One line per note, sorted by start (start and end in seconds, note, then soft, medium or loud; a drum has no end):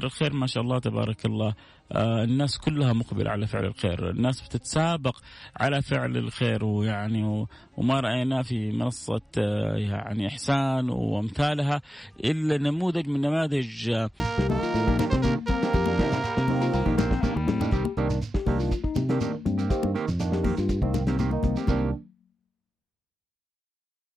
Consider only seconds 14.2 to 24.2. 14.20 14.48 A#3 medium
14.20 14.47 A#4 loud
14.24 ride bell medium
14.24 shekere loud
14.37 14.59 C2 medium
14.37 14.56 G4 medium
14.37 muted clean electric guitar stroke soft
14.37 snare medium
14.49 14.89 D#3 medium
14.49 14.96 A#3 medium
14.49 14.89 A#3 medium
14.49 14.90 D#4 medium
14.49 14.96 A#4 loud
14.49 muted clean electric guitar stroke soft
14.49 open hi-hat medium
14.49 high conga medium
14.49 low conga medium
14.49 shekere soft
14.62 14.81 F4 medium
14.62 muted fingered electric bass stroke soft
14.62 muted clean electric guitar stroke soft
14.62 ride bell medium
14.62 shekere medium
14.74 14.86 A2 loud
14.74 muted clean electric guitar stroke soft
14.74 snare soft
14.74 ride bell medium
14.74 shekere medium
14.87 14.98 A#1 loud
14.87 14.98 A#3 medium
14.87 14.98 D4 medium
14.87 15.06 D#4 medium
14.87 14.98 G4 medium
14.87 kick medium
14.87 high conga medium
14.99 15.14 D#3 medium
14.99 15.14 A#3 medium
14.99 15.05 A#3 medium
14.99 15.15 D4 medium
14.99 15.15 G4 medium
14.99 15.05 A#4 medium
14.99 snare medium
14.99 ride bell medium
14.99 high conga loud
14.99 low conga medium
14.99 shekere medium
15.10 15.34 C3 medium
15.10 15.31 C4 medium
15.10 15.16 C5 loud
15.10 kick medium
15.10 snare medium
15.10 shekere soft
15.14 15.19 C4 medium
15.22 15.37 D#3 medium
15.22 15.35 A#3 medium
15.22 15.37 A#3 medium
15.22 15.37 D4 medium
15.22 15.37 G4 medium
15.22 15.34 A#4 loud
15.22 kick medium
15.22 ride bell medium
15.22 high conga medium
15.22 shekere loud
15.38 muted clean electric guitar stroke soft
15.46 17.44 A#3 loud
15.46 15.68 C4 medium
15.46 17.42 A#4 loud
15.46 muted clean electric guitar stroke soft
15.46 kick medium
15.46 ride bell medium
15.46 low conga medium
15.46 shekere soft
15.62 15.72 D#3 medium
15.62 15.72 A#3 medium
15.62 15.77 A#3 soft
15.62 15.72 C4 medium
15.62 15.77 D4 medium
15.62 15.76 G4 medium
15.62 snare medium
15.62 ride bell medium
15.62 shekere medium
15.74 16.00 F2 loud
15.74 15.92 G4 medium
15.74 kick loud
15.74 ride bell medium
15.74 low conga medium
15.74 shekere medium
15.86 16.12 D#3 medium
15.86 16.12 A#3 medium
15.86 16.12 D4 medium
15.86 muted clean electric guitar stroke soft
15.86 high conga loud
15.99 16.20 C3 medium
15.99 16.11 D#3 medium
15.99 16.05 F3 medium
15.99 16.11 A#3 medium
15.99 16.11 D4 medium
15.99 16.17 D#4 medium
15.99 16.10 G4 medium
15.99 kick medium
15.99 snare medium
15.99 ride bell medium
15.99 shekere soft
16.11 16.17 G3 medium
16.11 muted clean electric guitar stroke medium
16.11 snare medium
16.11 ride bell medium
16.11 shekere loud
16.22 16.27 F#3 medium
16.22 16.36 G3 medium
16.22 ride bell medium
16.22 shekere medium
16.37 16.69 C3 medium
16.37 16.48 A#3 medium
16.37 muted clean electric guitar stroke soft
16.37 snare medium
16.48 16.88 D#3 loud
16.48 16.88 A#3 medium
16.48 16.89 C4 loud
16.48 muted clean electric guitar stroke soft
16.48 open hi-hat medium
16.48 high conga medium
16.48 low conga medium
16.48 shekere soft
16.61 16.66 A#3 medium
16.61 16.80 F4 medium
16.61 muted clean electric guitar stroke medium
16.61 ride bell medium
16.61 shekere medium
16.73 16.85 C2 loud
16.73 16.85 A#3 loud
16.73 muted clean electric guitar stroke soft
16.73 ride bell medium
16.73 shekere medium
16.86 17.18 A#1 medium
16.86 16.96 D#3 medium
16.86 16.96 A#3 medium
16.86 16.97 D4 medium
16.86 17.05 D#4 medium
16.86 16.97 G4 medium
16.86 kick medium
16.86 high conga medium
16.97 17.13 D#3 medium
16.97 17.13 A#3 medium
16.97 17.23 C4 loud
16.97 17.13 D4 medium
16.97 17.13 G4 medium
16.97 snare medium
16.97 ride bell medium
16.97 high conga loud
16.97 shekere loud
17.11 17.29 C4 medium
17.11 kick medium
17.11 snare medium
17.11 shekere soft
17.22 17.36 D#3 medium
17.22 17.37 A#3 loud
17.22 17.36 A#3 medium
17.22 17.35 D4 medium
17.22 17.35 G4 medium
17.22 kick medium
17.22 high tom medium
17.22 high conga medium
17.22 shekere loud
17.36 17.46 D#2 medium
17.36 17.85 G3 medium
17.36 muted clean electric guitar stroke medium
17.36 high conga medium
17.48 17.69 A2 medium
17.48 17.66 C4 medium
17.48 muted clean electric guitar stroke soft
17.48 snare medium
17.48 low conga loud
17.48 shekere soft
17.60 17.70 D#3 loud
17.60 17.70 A#3 medium
17.60 17.72 A#3 medium
17.60 17.70 D4 loud
17.60 17.73 D4 medium
17.60 17.72 G4 medium
17.60 floor tom medium
17.60 low conga loud
17.60 shekere medium
17.71 17.83 C2 medium
17.71 17.85 D#3 medium
17.71 17.85 C4 medium
17.71 17.91 G4 medium
17.71 17.85 G4 medium
17.71 muted clean electric guitar stroke medium
17.71 kick medium
17.71 closed hi-hat medium
17.71 shekere medium
17.85 muted clean electric guitar stroke soft
17.85 high conga medium
17.97 18.19 C2 medium
17.97 18.17 D#3 medium
17.97 18.10 D#3 medium
17.97 18.10 A#3 medium
17.97 18.17 A#3 medium
17.97 18.09 C4 medium
17.97 18.17 D4 loud
17.97 18.16 D#4 medium
17.97 18.09 G4 loud
17.97 closed hi-hat soft
17.97 shekere soft
18.10 muted clean electric guitar stroke soft
18.10 snare soft
18.10 closed hi-hat soft
18.10 shekere medium
18.22 closed hi-hat medium
18.22 shekere medium
18.34 18.53 G4 medium
18.34 muted fingered electric bass stroke soft
18.34 muted clean electric guitar stroke soft
18.34 kick medium
18.34 snare medium
18.46 18.68 C2 medium
18.46 18.71 D#3 medium
18.46 18.60 D#3 medium
18.46 18.71 A#3 medium
18.46 18.60 A#3 medium
18.46 18.59 C4 medium
18.46 18.71 D4 loud
18.46 18.59 G4 medium
18.46 kick medium
18.46 open hi-hat medium
18.46 high conga medium
18.46 low conga medium
18.46 shekere soft
18.59 18.78 F4 medium
18.59 muted clean electric guitar stroke soft
18.59 snare soft
18.59 shekere medium
18.71 muted clean electric guitar stroke soft
18.71 kick medium
18.71 closed hi-hat medium
18.71 shekere medium
18.84 19.02 D#4 medium
18.84 kick medium
18.95 19.18 C3 medium
18.95 muted clean electric guitar stroke soft
18.95 snare soft
18.95 closed hi-hat soft
18.95 high conga medium
18.95 low conga medium
18.95 shekere medium
19.09 19.34 D#3 medium
19.09 19.20 D#3 medium
19.09 19.34 A#3 medium
19.09 19.20 A#3 medium
19.09 19.27 C4 medium
19.09 19.20 C4 medium
19.09 19.34 D4 medium
19.09 19.21 G4 medium
19.09 snare medium
19.09 closed hi-hat soft
19.09 shekere soft
19.21 19.34 D#3 medium
19.21 19.33 A#3 medium
19.21 19.33 C4 medium
19.21 19.33 G4 medium
19.21 closed hi-hat medium
19.21 high conga medium
19.21 shekere medium
19.34 muted clean electric guitar stroke medium
19.45 19.67 G2 medium
19.45 19.64 C4 medium
19.45 muted clean electric guitar stroke soft
19.45 closed hi-hat medium
19.45 high conga medium
19.45 low conga medium
19.45 shekere soft
19.58 19.73 A#3 medium
19.58 19.73 C4 medium
19.58 19.73 G4 medium
19.58 closed hi-hat medium
19.58 shekere medium
19.70 19.90 D#3 loud
19.70 19.90 A#3 loud
19.70 19.90 C4 loud
19.70 19.89 G4 medium
19.70 kick medium
19.70 closed hi-hat medium
19.70 shekere medium
19.83 19.94 G2 medium
19.83 muted clean electric guitar stroke soft
19.83 high conga medium
19.95 20.08 D#3 medium
19.95 20.07 A#3 medium
19.95 20.07 C4 medium
19.95 20.07 G4 loud
19.95 snare soft
19.95 closed hi-hat medium
19.95 shekere soft
20.08 20.52 F2 medium
20.08 muted clean electric guitar stroke soft
20.08 snare soft
20.08 closed hi-hat medium
20.08 shekere medium
20.20 20.45 D#3 loud
20.20 20.44 A#3 medium
20.20 20.45 D4 loud
20.20 snare soft
20.20 closed hi-hat medium
20.20 shekere medium
20.32 20.51 G4 medium
20.32 muted clean electric guitar stroke soft
20.32 snare medium
20.43 20.57 D#3 medium
20.43 20.57 A#3 medium
20.43 20.56 C4 medium
20.43 20.56 G4 medium
20.43 kick medium
20.43 open hi-hat medium
20.43 high conga medium
20.43 low conga medium
20.43 shekere soft
20.57 20.80 G2 medium
20.57 20.77 F4 medium
20.57 muted clean electric guitar stroke soft
20.57 snare soft
20.57 closed hi-hat medium
20.57 shekere medium
20.69 muted clean electric guitar stroke soft
20.69 kick medium
20.69 closed hi-hat medium
20.69 shekere medium
20.81 21.36 C2 medium
20.81 21.02 D#3 medium
20.81 21.02 A#3 medium
20.81 21.02 C4 loud
20.81 21.01 D#4 medium
20.81 kick medium
20.81 high conga medium
20.94 muted clean electric guitar stroke soft
20.94 snare soft
20.94 closed hi-hat medium
20.94 high conga medium
20.94 low conga medium
20.94 shekere medium
21.07 21.18 D#3 medium
21.07 21.18 A#3 medium
21.07 21.25 C4 medium
21.07 21.19 C4 medium
21.07 21.19 G4 medium
21.07 snare medium
21.07 closed hi-hat medium
21.07 shekere soft
21.19 21.32 D#3 medium
21.19 21.32 A#3 medium
21.19 21.32 C4 medium
21.19 21.31 G4 medium
21.19 closed hi-hat medium
21.19 high conga medium
21.19 shekere medium
21.31 21.56 D#3 medium
21.31 21.57 A#3 medium
21.31 21.57 D#4 loud
21.31 muted clean electric guitar stroke soft
21.31 high conga medium
21.43 21.55 C2 medium
21.43 21.62 C4 medium
21.43 muted clean electric guitar stroke soft
21.43 kick medium
21.43 closed hi-hat soft
21.43 high conga medium
21.43 low conga medium
21.43 shekere soft
21.56 21.68 A#3 soft
21.56 21.69 C4 medium
21.56 21.69 G4 medium
21.56 snare soft
21.56 closed hi-hat medium
21.56 shekere medium
21.67 21.91 C2 loud
21.67 21.89 D#3 medium
21.67 21.92 D#3 medium
21.67 21.89 A#3 medium
21.67 21.92 A#3 medium
21.67 21.84 C4 medium
21.67 21.90 C4 medium
21.67 21.92 D4 medium
21.67 21.90 G4 medium
21.67 kick medium
21.67 crash medium
21.67 low conga medium
21.67 shekere loud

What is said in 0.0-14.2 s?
الخير ما شاء الله تبارك الله الناس كلها مقبلة على فعل الخير. الناس بتتسابق على فعل الخير ويعني وما رأينا في منصة آه، يعني إحسان وأمثالها إلا نموذج من نماذج